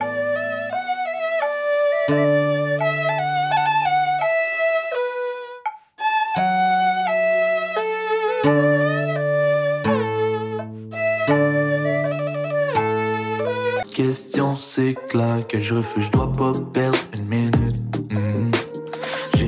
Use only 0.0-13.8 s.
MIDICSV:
0, 0, Header, 1, 5, 480
1, 0, Start_track
1, 0, Tempo, 700117
1, 10, Time_signature, 2, 2, 24, 8
1, 2890, Tempo, 720288
1, 4330, Tempo, 695249
1, 6250, Tempo, 722022
1, 8650, Tempo, 699301
1, 9378, End_track
2, 0, Start_track
2, 0, Title_t, "Erhu"
2, 0, Program_c, 0, 110
2, 0, Note_on_c, 0, 74, 71
2, 246, Note_on_c, 0, 76, 70
2, 257, Note_off_c, 0, 74, 0
2, 491, Note_off_c, 0, 76, 0
2, 495, Note_on_c, 0, 78, 79
2, 685, Note_off_c, 0, 78, 0
2, 685, Note_on_c, 0, 78, 49
2, 726, Note_on_c, 0, 76, 78
2, 737, Note_off_c, 0, 78, 0
2, 966, Note_on_c, 0, 74, 87
2, 977, Note_off_c, 0, 76, 0
2, 1443, Note_off_c, 0, 74, 0
2, 1455, Note_on_c, 0, 74, 90
2, 1904, Note_off_c, 0, 74, 0
2, 1931, Note_on_c, 0, 76, 88
2, 2124, Note_on_c, 0, 81, 70
2, 2134, Note_off_c, 0, 76, 0
2, 2188, Note_on_c, 0, 78, 89
2, 2198, Note_off_c, 0, 81, 0
2, 2417, Note_on_c, 0, 81, 92
2, 2427, Note_off_c, 0, 78, 0
2, 2452, Note_on_c, 0, 78, 87
2, 2462, Note_off_c, 0, 81, 0
2, 2511, Note_on_c, 0, 81, 91
2, 2521, Note_off_c, 0, 78, 0
2, 2644, Note_on_c, 0, 78, 85
2, 2654, Note_off_c, 0, 81, 0
2, 2886, Note_off_c, 0, 78, 0
2, 2890, Note_on_c, 0, 76, 93
2, 3381, Note_on_c, 0, 71, 75
2, 3391, Note_off_c, 0, 76, 0
2, 3735, Note_off_c, 0, 71, 0
2, 4083, Note_on_c, 0, 81, 83
2, 4266, Note_off_c, 0, 81, 0
2, 4266, Note_on_c, 0, 81, 60
2, 4316, Note_on_c, 0, 78, 88
2, 4326, Note_off_c, 0, 81, 0
2, 4815, Note_on_c, 0, 76, 87
2, 4826, Note_off_c, 0, 78, 0
2, 5288, Note_on_c, 0, 69, 85
2, 5298, Note_off_c, 0, 76, 0
2, 5762, Note_on_c, 0, 74, 78
2, 5772, Note_off_c, 0, 69, 0
2, 6012, Note_on_c, 0, 76, 78
2, 6022, Note_off_c, 0, 74, 0
2, 6250, Note_on_c, 0, 74, 86
2, 6260, Note_off_c, 0, 76, 0
2, 6722, Note_off_c, 0, 74, 0
2, 6731, Note_on_c, 0, 69, 67
2, 7176, Note_off_c, 0, 69, 0
2, 7434, Note_on_c, 0, 76, 78
2, 7674, Note_on_c, 0, 74, 80
2, 7684, Note_off_c, 0, 76, 0
2, 8166, Note_off_c, 0, 74, 0
2, 8173, Note_on_c, 0, 74, 67
2, 8218, Note_on_c, 0, 76, 76
2, 8228, Note_off_c, 0, 74, 0
2, 8270, Note_on_c, 0, 74, 67
2, 8280, Note_off_c, 0, 76, 0
2, 8321, Note_on_c, 0, 76, 65
2, 8331, Note_off_c, 0, 74, 0
2, 8376, Note_on_c, 0, 74, 69
2, 8386, Note_off_c, 0, 76, 0
2, 8437, Note_on_c, 0, 76, 69
2, 8447, Note_off_c, 0, 74, 0
2, 8479, Note_on_c, 0, 74, 85
2, 8488, Note_off_c, 0, 76, 0
2, 8632, Note_on_c, 0, 69, 84
2, 8642, Note_off_c, 0, 74, 0
2, 9085, Note_on_c, 0, 74, 58
2, 9095, Note_off_c, 0, 69, 0
2, 9123, Note_on_c, 0, 71, 90
2, 9133, Note_off_c, 0, 74, 0
2, 9350, Note_off_c, 0, 71, 0
2, 9354, Note_on_c, 0, 78, 94
2, 9378, Note_off_c, 0, 78, 0
2, 9378, End_track
3, 0, Start_track
3, 0, Title_t, "Dizi"
3, 0, Program_c, 1, 73
3, 2, Note_on_c, 1, 74, 62
3, 494, Note_off_c, 1, 74, 0
3, 497, Note_on_c, 1, 78, 60
3, 736, Note_on_c, 1, 76, 55
3, 746, Note_off_c, 1, 78, 0
3, 780, Note_on_c, 1, 78, 48
3, 790, Note_off_c, 1, 76, 0
3, 820, Note_on_c, 1, 76, 58
3, 831, Note_off_c, 1, 78, 0
3, 957, Note_on_c, 1, 74, 67
3, 967, Note_off_c, 1, 76, 0
3, 1318, Note_on_c, 1, 76, 72
3, 1328, Note_off_c, 1, 74, 0
3, 1436, Note_off_c, 1, 76, 0
3, 1440, Note_on_c, 1, 74, 65
3, 1492, Note_on_c, 1, 76, 61
3, 1502, Note_off_c, 1, 74, 0
3, 1539, Note_on_c, 1, 74, 72
3, 1549, Note_off_c, 1, 76, 0
3, 1806, Note_off_c, 1, 74, 0
3, 1809, Note_on_c, 1, 74, 74
3, 1911, Note_off_c, 1, 74, 0
3, 1915, Note_on_c, 1, 76, 78
3, 2200, Note_off_c, 1, 76, 0
3, 2402, Note_on_c, 1, 81, 92
3, 2652, Note_on_c, 1, 78, 75
3, 2663, Note_off_c, 1, 81, 0
3, 2893, Note_on_c, 1, 76, 79
3, 2903, Note_off_c, 1, 78, 0
3, 3357, Note_on_c, 1, 71, 61
3, 3367, Note_off_c, 1, 76, 0
3, 3724, Note_off_c, 1, 71, 0
3, 4094, Note_on_c, 1, 81, 69
3, 4336, Note_on_c, 1, 78, 71
3, 4346, Note_off_c, 1, 81, 0
3, 4811, Note_on_c, 1, 76, 77
3, 4822, Note_off_c, 1, 78, 0
3, 5287, Note_on_c, 1, 69, 66
3, 5297, Note_off_c, 1, 76, 0
3, 5645, Note_on_c, 1, 71, 62
3, 5655, Note_off_c, 1, 69, 0
3, 5763, Note_off_c, 1, 71, 0
3, 5767, Note_on_c, 1, 74, 77
3, 6175, Note_off_c, 1, 74, 0
3, 6193, Note_on_c, 1, 76, 54
3, 6251, Note_on_c, 1, 74, 66
3, 6261, Note_off_c, 1, 76, 0
3, 6712, Note_on_c, 1, 69, 58
3, 6722, Note_off_c, 1, 74, 0
3, 7194, Note_off_c, 1, 69, 0
3, 7429, Note_on_c, 1, 76, 65
3, 7680, Note_on_c, 1, 74, 69
3, 7690, Note_off_c, 1, 76, 0
3, 8040, Note_on_c, 1, 76, 65
3, 8050, Note_off_c, 1, 74, 0
3, 8166, Note_off_c, 1, 76, 0
3, 8483, Note_on_c, 1, 74, 64
3, 8639, Note_on_c, 1, 69, 77
3, 8649, Note_off_c, 1, 74, 0
3, 9008, Note_off_c, 1, 69, 0
3, 9019, Note_on_c, 1, 69, 69
3, 9118, Note_on_c, 1, 71, 78
3, 9129, Note_off_c, 1, 69, 0
3, 9370, Note_off_c, 1, 71, 0
3, 9378, End_track
4, 0, Start_track
4, 0, Title_t, "Guzheng"
4, 0, Program_c, 2, 107
4, 0, Note_on_c, 2, 45, 55
4, 0, Note_on_c, 2, 52, 39
4, 0, Note_on_c, 2, 57, 38
4, 0, Note_on_c, 2, 59, 34
4, 0, Note_on_c, 2, 64, 37
4, 129, Note_off_c, 2, 52, 0
4, 252, Note_off_c, 2, 57, 0
4, 373, Note_off_c, 2, 59, 0
4, 488, Note_off_c, 2, 45, 0
4, 494, Note_off_c, 2, 64, 0
4, 1426, Note_on_c, 2, 50, 57
4, 2880, Note_off_c, 2, 50, 0
4, 4320, Note_on_c, 2, 54, 52
4, 5751, Note_on_c, 2, 50, 62
4, 5761, Note_off_c, 2, 54, 0
4, 6706, Note_on_c, 2, 45, 56
4, 6715, Note_off_c, 2, 50, 0
4, 7658, Note_on_c, 2, 50, 58
4, 8161, Note_off_c, 2, 45, 0
4, 8639, Note_off_c, 2, 50, 0
4, 8639, Note_on_c, 2, 45, 60
4, 9378, Note_off_c, 2, 45, 0
4, 9378, End_track
5, 0, Start_track
5, 0, Title_t, "Drums"
5, 5, Note_on_c, 9, 76, 51
5, 73, Note_off_c, 9, 76, 0
5, 498, Note_on_c, 9, 77, 38
5, 566, Note_off_c, 9, 77, 0
5, 973, Note_on_c, 9, 76, 59
5, 1042, Note_off_c, 9, 76, 0
5, 1448, Note_on_c, 9, 77, 38
5, 1516, Note_off_c, 9, 77, 0
5, 1923, Note_on_c, 9, 76, 49
5, 1992, Note_off_c, 9, 76, 0
5, 2406, Note_on_c, 9, 77, 36
5, 2475, Note_off_c, 9, 77, 0
5, 2889, Note_on_c, 9, 76, 53
5, 2955, Note_off_c, 9, 76, 0
5, 3360, Note_on_c, 9, 77, 35
5, 3427, Note_off_c, 9, 77, 0
5, 3850, Note_on_c, 9, 76, 57
5, 3916, Note_off_c, 9, 76, 0
5, 4331, Note_on_c, 9, 77, 37
5, 4400, Note_off_c, 9, 77, 0
5, 4808, Note_on_c, 9, 76, 54
5, 4877, Note_off_c, 9, 76, 0
5, 5289, Note_on_c, 9, 77, 38
5, 5358, Note_off_c, 9, 77, 0
5, 5772, Note_on_c, 9, 76, 55
5, 5841, Note_off_c, 9, 76, 0
5, 6250, Note_on_c, 9, 77, 37
5, 6317, Note_off_c, 9, 77, 0
5, 6727, Note_on_c, 9, 76, 49
5, 6794, Note_off_c, 9, 76, 0
5, 7202, Note_on_c, 9, 77, 38
5, 7269, Note_off_c, 9, 77, 0
5, 7679, Note_on_c, 9, 76, 55
5, 7746, Note_off_c, 9, 76, 0
5, 8167, Note_on_c, 9, 77, 38
5, 8234, Note_off_c, 9, 77, 0
5, 8647, Note_on_c, 9, 76, 58
5, 8716, Note_off_c, 9, 76, 0
5, 9129, Note_on_c, 9, 77, 41
5, 9198, Note_off_c, 9, 77, 0
5, 9378, End_track
0, 0, End_of_file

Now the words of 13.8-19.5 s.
question, c'est clair que je refuse. Je dois pas perdre une minute. Mhm. J'ai